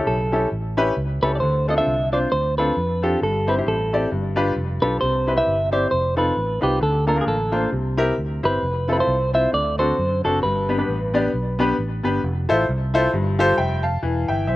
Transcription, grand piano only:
Already playing: C#3 C#4 E4 G4 A4
0.32 C#4 E4 G4 A4
0.77 C#4 E4 G4 B4
1.22 C#4 E4 G4 A4
1.42 D3
1.68 C4 D4 F4 A4
1.77 C4 D4 F4 A4
2.12 C4 D4 F4 C5
2.58 C4 D4 F4 A4
3.02 C4 D4 F4 A4
3.22 G2
3.47 C4 E4 G4 C5
3.58 C4 E4 G4 C5
3.93 C4 E4 G4 D5
4.11 G2
4.36 D4 F4 G4 B4
4.82 D4 F4 G4 A4
5.01 C3
5.26 C4 E4 G4 B4
5.36 C4 E4 G4 B4
5.71 C4 E4 G4 C5
6.16 C4 D#4 F4 A4
6.61 C4 D#4 F4 B4
6.81 D3
7.07 A#3 D4 F4 A4
7.16 A#3 D4 F4 A#4
7.52 A#3 D4 F4 C5
7.72 C3
7.97 C4 E4 G4 A#4
8.43 C4 E4 G4 C5
8.88 C4 E4 F4 A4
8.97 C4 E4 F4 A4
9.33 C4 E4 F4 C5
9.52 D3
9.78 C4 D4 F#4 A4
10.24 C4 D4 F#4 A4
10.43 G2
10.69 B3 D4 G4 B4
10.78 B3 D4 G4 B4
11.14 B3 D4 G4 D5
11.59 B3 D4 G4 B4
12.03 B3 D4 G4 B4
12.49 E4 F4 A4 C5
12.94 E4 F4 A4 C5
13.13 G2
13.39 F4 G4 A4 C5
13.58 E5 G5
13.83 F5 A5
14.03 E3
14.28 E5 G5
14.47 C5 E5

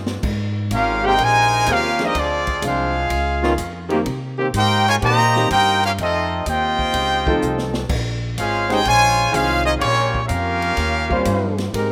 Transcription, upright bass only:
Already playing: G2
0.23 G#2
0.71 G#1
1.19 A#1
1.67 D#2
2.15 D2
2.62 C2
3.10 C#2
3.58 F2
4.06 C3
4.54 G#2
5.02 A#2
5.50 G2
5.98 F2
6.46 D#2
6.94 C#2
7.42 C2
7.89 A#1
8.38 G#1
8.85 A#1
9.33 C2
9.81 A#1
10.30 F2
10.77 D#2
11.26 G2
11.74 G#2

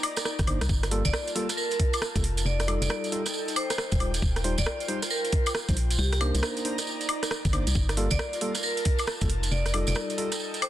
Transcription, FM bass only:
0.39 G1
0.47 G1
0.61 C2
0.69 G1
1.05 G1
2.16 F1
2.45 F1
2.82 F1
3.92 D#1
4.22 D#1
4.58 D#1
5.69 A#1
5.99 C2
6.35 C2
7.45 G1
7.53 G1
7.67 C2
7.75 G1
8.11 G1
9.21 F1
9.52 F1
9.88 F1

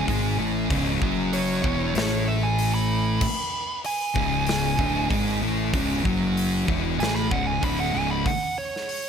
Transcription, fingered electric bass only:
0.08 G#1
0.39 A1
0.71 C#1
1.02 F#1
1.64 E1
1.96 A1
4.16 C#1
4.79 D1
5.11 G#1
5.41 A1
5.73 C#1
6.06 F#1
6.68 E1
7.00 A1
7.32 C#1
7.63 D1
7.94 C#1

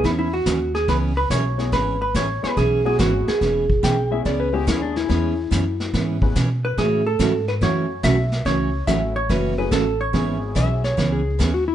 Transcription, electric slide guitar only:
3.84 G5
4.12 E5
4.26 D5
4.40 B4
4.54 G4
4.68 E4
4.82 D4
4.97 E4
10.56 E5
10.84 C#5
11.12 G#4
11.54 F#4
11.68 E4

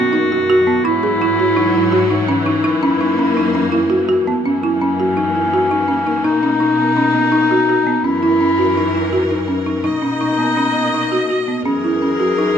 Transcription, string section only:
Already playing: F#2 B2 D#3 A#3
0.86 G#2 E3 F#3
2.64 F#2 A#3
4.46 F#2 E3 A#3
6.25 B2 D#4
8.04 F#2 E3 A#4
9.85 B2 A#3 D#5
11.64 F#2 E3 A#4

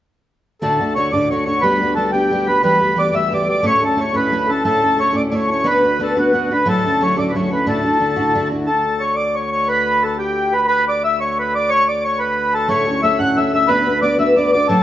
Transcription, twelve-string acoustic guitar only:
0.62 D2 A2 D3 A3 D4 F#4
0.80 D3 A3 D4 F#4
0.96 D3 A3 D4 F#4
1.12 D2 A2 D3 A3 D4 F#4
1.31 D3 A3 D4 F#4
1.46 D3 A3 D4 F#4
1.63 G3 B3 D4 G4
1.81 B3 D4 G4
1.97 G3 B3 D4 G4
2.14 G3 B3 D4 G4
2.31 G3 B3 D4 G4
2.47 B3 D4 G4
2.63 E3 G3 B3 G4
2.80 G3 B3 G4
2.96 E3 G3 B3 G4
3.12 E3 G3 B3 G4
3.31 E3 G3 B3 G4
3.46 G3 B3 G4
3.63 A2 A3 C#4 E4 A4
3.82 C#4 E4 A4
3.97 A3 C#4 E4 A4
4.13 A2 A3 C#4 E4 A4
4.32 A3 C#4 E4 A4
4.47 C#4 E4 A4
4.64 A2 A3 C#4 E4 A4
4.82 C#4 E4 A4
4.96 A3 C#4 E4 A4
5.13 A2 A3 C#4 E4 A4
5.31 A3 C#4 E4 A4
5.48 C#4 E4 A4
5.64 B3 D4 F#4 B4
5.83 D4 F#4 B4
5.99 B3 D4 F#4 B4
6.15 B3 D4 F#4 B4
6.33 B3 D4 F#4 B4
6.50 D4 F#4 B4
6.65 A2 F#3 C#4 E4 A4
6.84 C#4 E4 A4
7.00 F#3 C#4 E4 A4
7.16 A2 F#3 C#4 E4 A4
7.35 F#3 C#4 E4 A4
7.50 C#4 E4 A4
7.66 D2 A2 D3 D4 E4 F#4
7.84 D3 D4 E4 F#4
8.00 D3 D4 E4 F#4
8.16 D2 A2 D3 D4 E4 F#4
8.34 D3 D4 E4 F#4
8.51 D3 D4 E4 F#4
12.68 A2 A3 C#4 E4 A4
12.87 C#4 E4 A4
13.03 A3 C#4 E4 A4
13.19 A2 A3 C#4 E4 A4
13.37 A3 C#4 E4 A4
13.53 C#4 E4 A4
13.68 B3 D4 F#4 B4
13.86 D4 F#4 B4
14.02 B3 D4 F#4 B4
14.18 B3 D4 F#4 B4
14.36 B3 D4 F#4 B4
14.53 D4 F#4 B4
14.69 A2 F#3 C#4 E4 A4

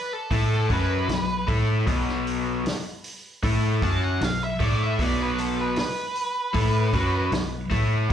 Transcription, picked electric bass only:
0.31 A2
0.70 F#2
1.08 B1
1.49 A2
1.87 B1
2.65 muted picked electric bass stroke
3.44 A2
3.82 F#2
4.21 B1
4.60 A2
4.99 B1
5.77 muted picked electric bass stroke
6.54 A2
6.93 F#2
7.31 B1
7.71 A2

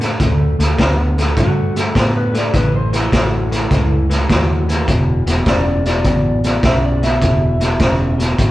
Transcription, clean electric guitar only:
0.00 D3 A3
0.20 D3 A3
0.60 D3 A3
0.78 D3 B3
1.18 D3 A3
1.38 D3 A3
1.76 D3 A3
1.95 D3 B3
2.34 D3 A3
2.54 A2 E3
2.93 A2 E3
3.12 A2 F#3
3.52 A2 E3
3.70 A2 E3
4.10 A2 E3
4.29 A2 F#3
4.69 A2 E3
4.87 E2 B2
5.27 E2 B2
5.47 E2 C#3
5.86 E2 B2
6.04 E2 B2
6.44 E2 B2
6.63 E2 C#3
7.02 E2 B2
7.22 E2 B2
7.60 E2 B2
7.80 E2 C#3
8.19 E2 B2
8.38 E2 B2

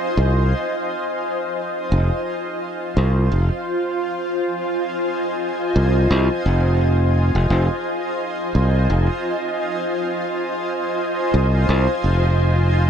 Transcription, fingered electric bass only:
0.17 C2
1.92 F1
2.97 C2
3.32 F1
5.76 C2
6.11 C2
6.46 F1
7.35 F1
7.50 F1
8.55 C2
8.90 F1
11.34 C2
11.69 C2
12.04 F1

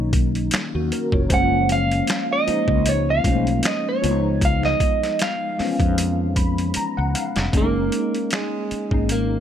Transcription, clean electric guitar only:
Already playing: C#5
1.34 F#5
1.72 F5
2.33 D#5
2.89 C#5
3.10 F5
3.67 D#5
3.89 C#5
4.45 F5
4.65 D#5
5.22 F5
7.57 A#3
8.35 G#3
9.12 A#3

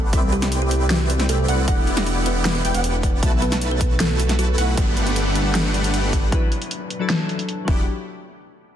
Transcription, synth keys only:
4.76 G3 B3 A4 F#5
5.43 G3 B3 A4 F#5
6.30 F#3 D4 E4
6.34 B4
6.99 F#3 D4 E4 A4
7.65 F#3 D4
7.69 E4 G4

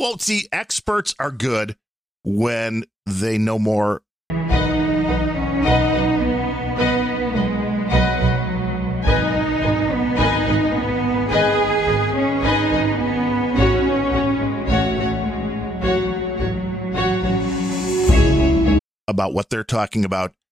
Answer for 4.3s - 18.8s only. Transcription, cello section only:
Already playing: E3
4.50 D#4
5.36 C#4
5.65 D#4
6.21 B3
6.78 B3
7.35 G#3
7.92 F#3
9.06 D#4
9.91 B3
10.18 D#4
10.75 B3
11.31 G#4
12.15 C#4
12.43 D#4
13.00 B3
13.57 C#4
14.41 G#3
14.70 A3
15.27 G#3
15.83 F#3
18.09 C#2
18.38 C#2
18.66 C#2

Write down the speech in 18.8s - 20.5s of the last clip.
about what they're talking about